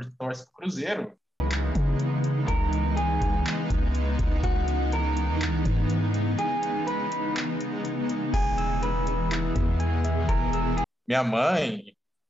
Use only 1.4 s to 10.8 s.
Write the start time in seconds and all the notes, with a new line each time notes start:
Already playing: C#2 C#3 E3 G#3 B3 D#4
1.51 clap, closed hi-hat
1.75 C#3, kick, closed hi-hat
1.99 closed hi-hat
2.24 closed hi-hat
2.48 C#2 A#4, kick, closed hi-hat
2.73 closed hi-hat
2.97 G#4, closed hi-hat
3.22 C#2, kick, closed hi-hat
3.46 clap, closed hi-hat
3.70 C#2, kick, closed hi-hat
3.95 closed hi-hat
4.19 C#2, kick, closed hi-hat
4.43 C#2 F#4, kick, closed hi-hat
4.68 closed hi-hat
4.92 A#4, closed hi-hat
5.17 closed hi-hat
5.29 E2
5.41 clap, closed hi-hat
5.47 C#2
5.65 G#2, kick, closed hi-hat
5.90 closed hi-hat
6.14 closed hi-hat
6.39 G#4, closed hi-hat
6.63 closed hi-hat
6.87 B4, closed hi-hat
7.12 closed hi-hat
7.36 clap, closed hi-hat
7.61 closed hi-hat
7.85 closed hi-hat
8.09 closed hi-hat
8.34 E1 B2 E3 G#3 B3 G#4 G#5, kick, closed hi-hat, crash
8.58 E6, closed hi-hat
8.83 B4, closed hi-hat
9.07 closed hi-hat
9.31 E4, clap, closed hi-hat
9.56 E2 B3, kick, closed hi-hat
9.80 G#5, closed hi-hat
10.04 E5, closed hi-hat
10.29 E1 A#4 G#5, kick, closed hi-hat
10.53 E6, closed hi-hat
10.77 G#4, closed hi-hat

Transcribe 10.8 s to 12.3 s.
Minha mãe,